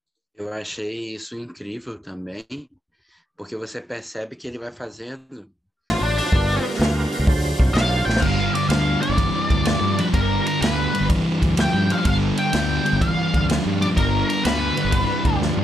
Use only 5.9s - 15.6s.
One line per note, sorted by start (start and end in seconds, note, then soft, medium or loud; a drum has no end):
5.90 6.30 F#3 medium
5.90 6.31 D4 medium
5.90 6.03 F4 loud
5.90 6.30 F4 medium
5.90 6.31 C5 medium
6.01 6.19 A1 loud
6.01 6.17 D4 medium
6.18 6.63 D4 medium
6.18 open hi-hat medium
6.32 6.58 G1 loud
6.32 7.26 G3 medium
6.32 7.26 B3 medium
6.32 7.25 F4 medium
6.32 7.26 A#4 medium
6.32 kick loud
6.32 open hi-hat medium
6.65 open hi-hat medium
6.74 snare soft
6.79 7.05 D2 loud
6.79 snare loud
6.79 open hi-hat loud
7.12 open hi-hat medium
7.19 7.25 C#2 loud
7.26 7.52 D2 loud
7.26 8.21 F#3 medium
7.26 8.21 D4 medium
7.26 8.21 F4 medium
7.26 8.22 C5 medium
7.26 kick loud
7.26 open hi-hat loud
7.59 7.73 C2 loud
7.59 kick medium
7.59 open hi-hat medium
7.74 8.03 B1 loud
7.74 8.08 F5 loud
7.74 snare loud
7.74 open hi-hat loud
8.05 8.20 A1 medium
8.05 8.20 G5 loud
8.05 snare medium
8.16 snare loud
8.20 8.48 G1 loud
8.20 8.67 G2 medium
8.20 8.67 D3 medium
8.20 12.01 G3 medium
8.20 12.01 B3 medium
8.20 8.52 F5 loud
8.20 12.01 F5 medium
8.20 12.01 A#5 medium
8.20 kick loud
8.20 crash loud
8.54 8.68 D5 medium
8.54 ride medium
8.69 8.95 D2 medium
8.69 8.99 G2 medium
8.69 9.00 D3 medium
8.69 9.01 F5 loud
8.69 snare loud
8.69 ride medium
9.02 9.16 G2 medium
9.02 9.16 D3 medium
9.02 9.49 D5 medium
9.02 ride medium
9.09 9.28 G1 loud
9.17 9.62 G2 medium
9.17 9.62 E3 loud
9.17 kick loud
9.17 ride medium
9.50 9.75 D2 medium
9.50 9.66 D5 medium
9.50 kick medium
9.50 ride medium
9.65 9.95 G2 medium
9.65 9.95 F3 medium
9.65 10.00 D5 medium
9.65 snare loud
9.65 ride medium
9.81 10.00 G2 medium
9.98 10.12 G2 medium
9.98 10.13 F3 medium
9.98 10.05 B4 medium
9.98 ride medium
10.14 10.39 G1 loud
10.14 10.59 G2 medium
10.14 10.59 D3 medium
10.14 10.46 A#4 medium
10.14 kick loud
10.14 ride medium
10.46 10.61 A#4 medium
10.46 ride medium
10.61 10.86 D2 medium
10.61 10.91 G2 medium
10.61 10.91 D3 medium
10.61 11.06 B4 medium
10.61 snare loud
10.61 ride loud
10.94 11.08 G2 medium
10.94 11.08 D3 medium
10.94 ride medium
11.01 11.20 G1 medium
11.10 11.54 G2 medium
11.10 11.55 E3 loud
11.10 kick loud
11.10 ride medium
11.42 11.67 D2 medium
11.42 kick medium
11.42 ride medium
11.57 11.86 G2 medium
11.57 11.87 F3 medium
11.57 11.92 G5 loud
11.57 snare loud
11.57 ride loud
11.74 11.92 G2 medium
11.90 12.04 G2 medium
11.90 12.04 F3 medium
11.90 12.05 F5 medium
11.90 ride medium
12.04 12.30 G1 medium
12.04 12.50 G2 medium
12.04 12.50 D3 medium
12.04 15.64 G3 medium
12.04 15.64 B3 medium
12.04 15.64 D4 medium
12.04 15.64 F5 medium
12.04 12.15 F5 medium
12.04 kick loud
12.04 ride loud
12.37 13.03 G5 loud
12.37 ride medium
12.52 12.78 D2 medium
12.52 12.82 G2 medium
12.52 12.82 D3 medium
12.52 snare loud
12.52 ride loud
12.85 12.99 G2 medium
12.85 12.99 D3 medium
12.85 ride medium
12.93 13.12 G1 loud
13.00 13.45 G2 medium
13.00 13.46 E3 loud
13.00 13.46 F5 medium
13.00 kick loud
13.00 ride medium
13.34 13.58 D2 loud
13.34 kick medium
13.34 ride medium
13.49 13.78 G2 medium
13.49 13.78 F3 loud
13.49 snare loud
13.49 ride medium
13.66 13.84 G2 medium
13.81 13.95 G2 medium
13.81 13.95 F3 medium
13.81 13.87 D5 loud
13.81 ride medium
13.97 14.22 G1 loud
13.97 14.41 G2 medium
13.97 14.42 D3 loud
13.97 14.27 A#4 medium
13.97 kick loud
13.97 ride medium
14.29 14.44 A#4 medium
14.29 ride medium
14.44 14.70 D2 medium
14.44 14.74 G2 medium
14.44 14.74 D3 medium
14.44 15.36 B4 medium
14.44 snare loud
14.44 ride loud
14.77 14.90 G2 medium
14.77 14.91 D3 medium
14.77 ride medium
14.85 15.03 G1 loud
14.91 15.37 G2 medium
14.91 15.37 E3 medium
14.91 kick loud
14.91 ride medium
15.25 15.50 D2 medium
15.25 kick medium
15.25 ride medium
15.39 15.64 G2 medium
15.39 15.64 F3 medium
15.39 snare medium
15.57 15.64 G2 medium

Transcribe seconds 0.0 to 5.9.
Eu achei isso incrível também, porque você percebe que ele vai fazendo.